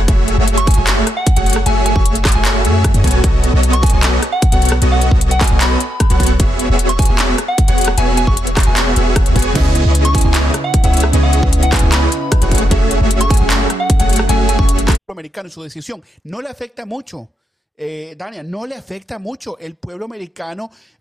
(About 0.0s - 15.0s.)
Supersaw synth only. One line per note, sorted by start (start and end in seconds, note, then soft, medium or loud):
0.08 0.35 A3 medium
0.08 0.35 F#4 medium
0.08 0.35 G#4 medium
0.08 0.35 C#5 medium
0.08 0.35 E5 medium
0.38 0.75 A3 medium
0.38 0.75 F#4 medium
0.38 0.75 G#4 medium
0.38 0.75 C#5 medium
0.38 0.75 E5 medium
0.77 1.04 A3 loud
0.77 1.04 F#4 medium
0.77 1.04 G#4 medium
0.77 1.04 C#5 medium
0.77 1.04 E5 loud
1.36 1.57 A3 medium
1.36 1.57 F#4 medium
1.36 1.57 G#4 medium
1.36 1.57 C#5 medium
1.36 1.57 F#5 loud
1.66 1.93 A3 medium
1.66 1.93 F#4 medium
1.66 1.93 G#4 medium
1.66 1.93 C#5 medium
1.66 1.93 E5 medium
1.96 2.33 A3 medium
1.96 2.33 F#4 medium
1.96 2.33 G#4 medium
1.96 2.33 C#5 medium
1.96 2.33 E5 medium
2.35 2.62 A3 loud
2.35 2.62 F#4 medium
2.35 2.62 G#4 medium
2.35 2.62 C#5 medium
2.35 2.62 E5 loud
2.65 2.92 A3 medium
2.65 2.92 F#4 medium
2.65 2.92 G#4 medium
2.65 2.92 C#5 medium
2.65 2.92 E5 medium
2.94 3.03 A3 medium
2.94 3.03 F#4 medium
2.94 3.03 G#4 medium
2.94 3.03 C#5 medium
2.94 3.03 D#5 medium
3.04 3.21 B3 loud
3.04 3.21 F#4 medium
3.04 3.21 A4 medium
3.04 3.21 C#5 medium
3.04 3.21 G#5 loud
3.24 3.51 B3 medium
3.24 3.51 F#4 medium
3.24 3.51 A4 medium
3.24 3.51 C#5 medium
3.24 3.51 D#5 medium
3.53 3.91 B3 medium
3.53 3.91 F#4 medium
3.53 3.91 A4 medium
3.53 3.91 C#5 medium
3.53 3.91 D#5 medium
3.93 4.20 B3 loud
3.93 4.20 F#4 medium
3.93 4.20 A4 medium
3.93 4.20 C#5 medium
3.93 4.20 D#5 loud
4.52 4.73 B3 loud
4.52 4.73 F#4 medium
4.52 4.73 A4 medium
4.52 4.73 C#5 medium
4.52 4.73 F#5 loud
4.82 5.09 B3 medium
4.82 5.09 F#4 medium
4.82 5.09 A4 medium
4.82 5.09 C#5 medium
4.82 5.09 D#5 medium
5.11 5.49 B3 medium
5.11 5.49 F#4 medium
5.11 5.48 A4 medium
5.11 5.49 C#5 medium
5.11 5.49 D#5 medium
5.51 5.78 B3 loud
5.51 5.78 F#4 medium
5.51 5.78 A4 medium
5.51 5.78 C#5 medium
5.51 5.78 D#5 loud
6.10 6.31 B3 medium
6.10 6.31 F#4 medium
6.10 6.31 A4 medium
6.10 6.31 C#5 medium
6.10 6.31 F#5 loud
6.40 6.67 B3 medium
6.40 6.67 F#4 medium
6.40 6.67 G#4 medium
6.40 6.67 C#5 medium
6.40 6.67 E5 medium
6.69 7.06 B3 medium
6.69 7.06 F#4 medium
6.69 7.06 G#4 medium
6.69 7.06 C#5 medium
6.69 7.06 E5 medium
7.09 7.36 B3 loud
7.09 7.36 F#4 medium
7.09 7.36 G#4 medium
7.09 7.36 C#5 medium
7.09 7.36 E5 loud
7.68 7.88 B3 medium
7.68 7.88 F#4 medium
7.68 7.88 G#4 medium
7.68 7.88 C#5 medium
7.68 7.88 F#5 loud
7.98 8.25 B3 medium
7.98 8.25 F#4 medium
7.98 8.25 G#4 medium
7.98 8.25 C#5 medium
7.98 8.25 E5 medium
8.27 8.64 B3 medium
8.27 8.64 F#4 medium
8.27 8.64 G#4 medium
8.27 8.64 C#5 medium
8.27 8.64 E5 medium
8.67 8.94 B3 loud
8.67 8.94 F#4 medium
8.67 8.94 G#4 medium
8.67 8.94 C#5 medium
8.67 8.94 E5 loud
8.96 9.24 B3 medium
8.96 9.24 F#4 medium
8.96 9.24 G#4 medium
8.96 9.23 C#5 medium
8.96 9.23 E5 medium
9.26 9.34 B3 medium
9.26 9.34 F#4 medium
9.26 9.34 G#4 medium
9.26 9.34 C#5 medium
9.26 9.34 E5 medium
9.36 9.53 B3 loud
9.36 9.53 F#4 medium
9.36 9.53 G#4 medium
9.36 9.53 C#5 medium
9.36 9.53 G#5 loud
9.55 9.83 B3 medium
9.55 9.83 E4 medium
9.55 9.83 G#4 medium
9.55 9.83 C#5 medium
9.55 9.83 D#5 medium
9.85 10.22 B3 medium
9.85 10.22 E4 medium
9.85 10.22 G#4 medium
9.85 10.22 C#5 medium
9.85 10.22 D#5 medium
10.24 10.52 B3 loud
10.24 10.52 E4 medium
10.24 10.52 G#4 medium
10.24 10.52 C#5 medium
10.24 10.52 D#5 loud
10.84 11.04 B3 medium
10.84 11.04 E4 medium
10.84 11.04 G#4 medium
10.84 11.04 C#5 medium
10.84 11.04 E5 loud
11.13 11.41 B3 medium
11.13 11.41 E4 medium
11.13 11.41 G#4 medium
11.13 11.41 C#5 medium
11.13 11.41 D#5 medium
11.43 11.80 B3 medium
11.43 11.80 E4 medium
11.43 11.80 G#4 medium
11.43 11.80 C#5 medium
11.43 11.80 D#5 medium
11.82 12.10 B3 loud
11.82 12.10 E4 medium
11.82 12.10 G#4 medium
11.82 12.09 C#5 medium
11.82 12.10 D#5 loud
12.42 12.62 A3 medium
12.42 12.62 F#4 medium
12.42 12.62 G#4 medium
12.42 12.62 C#5 medium
12.42 12.62 F#5 loud
12.71 12.98 A3 medium
12.71 12.98 F#4 medium
12.71 12.98 G#4 medium
12.71 12.98 C#5 medium
12.71 12.98 E5 medium
13.01 13.38 A3 medium
13.01 13.38 F#4 medium
13.01 13.38 G#4 medium
13.01 13.38 C#5 medium
13.01 13.38 E5 medium
13.40 13.68 A3 loud
13.40 13.68 F#4 medium
13.40 13.68 G#4 medium
13.40 13.68 C#5 medium
13.40 13.68 E5 loud
13.99 14.20 A3 loud
13.99 14.20 F#4 medium
13.99 14.20 G#4 medium
13.99 14.20 C#5 medium
13.99 14.20 F#5 loud
14.29 14.56 A3 medium
14.29 14.56 F#4 medium
14.29 14.56 G#4 medium
14.29 14.56 C#5 medium
14.29 14.56 E5 medium
14.59 14.96 A3 medium
14.59 14.96 F#4 medium
14.59 14.96 G#4 medium
14.59 14.96 C#5 medium
14.59 14.96 E5 medium